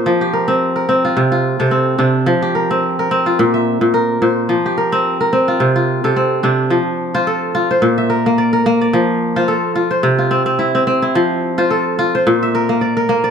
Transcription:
X:1
M:4/4
L:1/16
Q:"Swing 16ths" 1/4=108
K:F
V:1 name="Kora"
c G B3 B2 F2 F2 A C2 D2- | D G B3 B2 F2 e3 B2 c2- | c G B3 B2 F2 F2 A C2 D2- | D z2 c A3 c2 e B2 d B2 d- |
d z2 c A3 c2 F C2 E C2 E- | E z2 c A3 c2 e B2 d B2 d |]
V:2 name="Kora" clef=bass
F,2 z C2 z C2 C,2 z C,2 z C,2 | F,2 z C2 z C2 B,,2 z B,,2 z B,,2 | F,2 z C2 z C2 C,2 z C,2 z C,2 | F,2 z F2 z F2 B,,2 z B,2 z B,2 |
F,2 z F2 z F2 C,2 z C2 z C2 | F,2 z F2 z F2 B,,2 z B,2 z B,2 |]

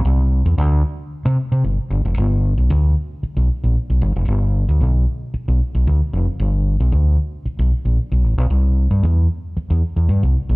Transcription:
X:1
M:4/4
L:1/16
Q:1/4=114
K:Gmix
V:1 name="Fingered electric bass" clef=bass
C,,3 E,, D,,2 z3 C, z C, G,,, z G,,, F,,, | G,,,3 B,,, D,,2 z3 B,,, z _B,,, z =B,,, G,,, F,,, | G,,,3 D,, B,,,2 z3 B,,, z B,,, D,, z F,,, z | G,,,3 B,,, D,,2 z3 B,,, z _B,,, z =B,,, A,,, B,,, |
C,,3 G,, E,,2 z3 E,, z E,, G,, C,, z _B,,, |]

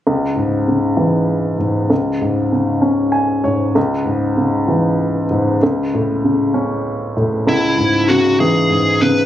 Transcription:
X:1
M:6/8
L:1/8
Q:3/8=65
K:C#m
V:1 name="Lead electric guitar"
z6 | z6 | z6 | z6 |
E2 F G2 B |]
V:2 name="Grand piano"
z6 | z4 g c | z6 | z6 |
z6 |]
V:3 name="Grand piano" clef=bass
C,, G,, C, E,2 G,, | C,, G,, C, C2 G,, | C,, G,, C, E,2 G,, | C,, A,, C, C2 A,, |
C,, G,, C, E, G,, C, |]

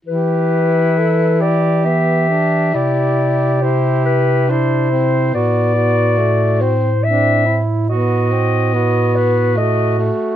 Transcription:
X:1
M:3/4
L:1/8
Q:1/4=70
K:Em
V:1 name="Clarinet"
B3 d e2 | d2 c B c2 | d3 c e z | ^d3 B d z |]
V:2 name="Alto saxophone"
G2 A G3 | G4 E2 | F F2 z D E | F2 F2 F2 |]
V:3 name="Tenor saxophone"
E4 B, D | E2 E2 D C | B,2 A, C C z | B, C B,2 A, A, |]
V:4 name="Bass clarinet" clef=bass
E,6 | C,6 | A,,6- | A,,4- A,, z |]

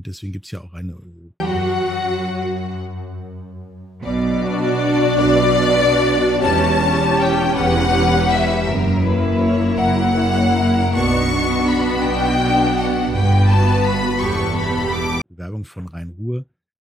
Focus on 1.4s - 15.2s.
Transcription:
X:1
M:6/8
L:1/16
Q:3/8=54
K:Bm
V:1 name="Violin section"
F6 z6 | z6 d6 | a4 g2 f4 e2 | z6 f6 |
c'4 b2 g4 f2 | g2 a2 b2 c'2 b2 d'2 |]
V:2 name="Violin section"
f6 z6 | d12 | c6 B6 | ^A2 B2 c2 A2 c2 A2 |
F12 | B6 A6 |]
V:3 name="Viola section"
F6 z6 | z2 [DF]6 [DF]4 | [CG]2 [CG]6 [CG]4 | z2 [^A,E]6 [A,E]4 |
[B,D]2 [B,D]6 [B,D]4 | z2 [B,F]4 [B,G]2 [B,G]4 |]
V:4 name="Cello section" clef=bass
F,6 z6 | B,,6 B,,6 | E,,6 E,,6 | F,,6 F,,6 |
B,,6 B,,6 | G,,6 E,,6 |]
V:5 name="Double bass section" clef=bass
F,,8- F,,3 z | B,,,6 B,,,6 | E,,,6 E,,,6 | F,,,6 F,,,6 |
B,,,6 B,,,6 | G,,,6 E,,,6 |]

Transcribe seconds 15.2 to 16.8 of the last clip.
Bewerbung von Rhein-Ruhr,